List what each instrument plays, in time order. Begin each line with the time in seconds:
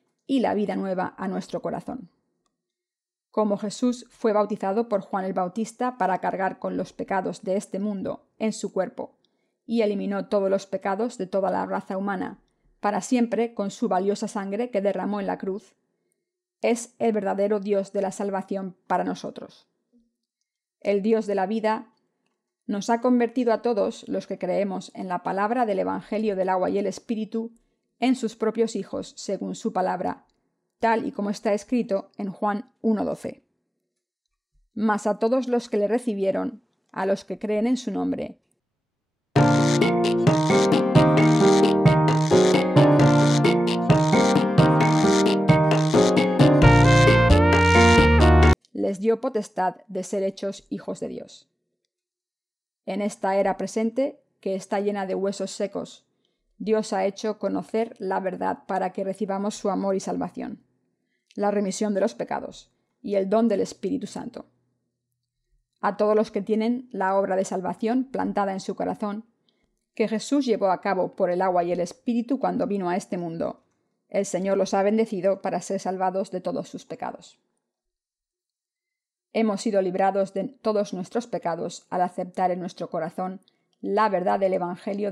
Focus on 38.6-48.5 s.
39.35 steel-string acoustic guitar A#2 F3 A#3 D4 F4, grand piano D3 D4 D5, high bongo, long guiro
39.59 high bongo
39.81 grand piano F3 F4 A#4, high bongo, short guiro, claves
40.04 high bongo, short guiro
40.27 grand piano D#3 D#4 D#5, muted steel-string acoustic guitar stroke, high bongo, long guiro
40.50 steel-string acoustic guitar D#3 A#3 C4 G4, grand piano G3 G4 A#4, high bongo, claves
40.72 steel-string acoustic guitar D#3 A#3 C4 G4, high bongo, low bongo, short guiro
40.95 grand piano D#3 D#4 D#5, steel-string acoustic guitar D#3 A#3 C4 G4, short guiro
41.17 steel-string acoustic guitar D#3 G3 A#3 D#4 G4, high bongo, long guiro, claves
41.40 grand piano G3 G4 A#4, high bongo
41.63 high bongo, short guiro
41.85 grand piano D#3 D#4 D#5, high bongo, short guiro, claves
42.08 muted steel-string acoustic guitar stroke, high bongo, long guiro
42.31 steel-string acoustic guitar D#3 F#3 C4 D#4 G#4, grand piano F#3 F#4 G#4, high bongo
42.53 steel-string acoustic guitar F#3 C4 D#4 G#4, high bongo, low bongo, short guiro, claves
42.76 grand piano D3 D4 D5, steel-string acoustic guitar D#3 F#3 C4 D#4 G#4, short guiro
42.99 steel-string acoustic guitar A#2 F3 A#3 D4 F4, grand piano D3 D4 D5, high bongo, long guiro
43.22 high bongo
43.44 grand piano F3 F4 A#4, high bongo, short guiro, claves
43.67 high bongo, short guiro
43.89 grand piano D#3 D#4 D#5, muted steel-string acoustic guitar stroke, high bongo, long guiro
44.12 steel-string acoustic guitar D#3 A#3 C4 G4, grand piano G3 G4 A#4, high bongo, claves
44.35 steel-string acoustic guitar D#3 A#3 C4 G4, high bongo, low bongo, short guiro
44.58 grand piano D#3 D#4 D#5, steel-string acoustic guitar D#3 A#3 C4 G4, short guiro
44.80 steel-string acoustic guitar D#3 G3 A#3 D#4 G4, high bongo, long guiro, claves
45.03 grand piano G3 G4 A#4, high bongo
45.26 high bongo, short guiro
45.48 grand piano D#3 D#4 D#5, high bongo, short guiro, claves
45.71 muted steel-string acoustic guitar stroke, high bongo, long guiro
45.94 steel-string acoustic guitar D#3 F#3 C4 D#4 G#4, grand piano F#3 F#4 G#4, high bongo
46.16 steel-string acoustic guitar F#3 C4 D#4 G#4, low bongo, short guiro, claves
46.39 grand piano D3 D4 D5, steel-string acoustic guitar D#3 F#3 C4 D#4 G#4, low bongo, short guiro
46.61 upright bass A#1, grand piano D3 D4, steel-string acoustic guitar F3 A#3 D4 F4, trumpet A#4, high bongo, long guiro
46.84 trumpet C5, high bongo
47.07 grand piano F3 F4, steel-string acoustic guitar F3 A#3 D4 F4, high bongo, short guiro, claves
47.30 upright bass F2, grand piano D4 D5, trumpet A#4, high bongo, short guiro
47.53 muted steel-string acoustic guitar stroke, high bongo, long guiro
47.75 grand piano A#3 A#4, steel-string acoustic guitar A#3 D4 F4, high bongo, claves
47.97 upright bass D#2, steel-string acoustic guitar F3 A#3 D4 F4, high bongo, low bongo, short guiro
48.20 steel-string acoustic guitar A#3 D4 F4, grand piano D#4 D#5, trumpet F#4, short guiro
48.42 steel-string acoustic guitar D#3 F#3 A#3 F4, high bongo, long guiro, claves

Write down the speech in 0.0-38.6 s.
y la vida nueva a nuestro corazón. Como Jesús fue bautizado por Juan el Bautista para cargar con los pecados de este mundo en su cuerpo, y eliminó todos los pecados de toda la raza humana, para siempre con su valiosa sangre que derramó en la cruz, es el verdadero Dios de la salvación para nosotros. El Dios de la vida nos ha convertido a todos los que creemos en la palabra del Evangelio del agua y el Espíritu en sus propios hijos, según su palabra, tal y como está escrito en Juan 1.12. Mas a todos los que le recibieron, a los que creen en su nombre,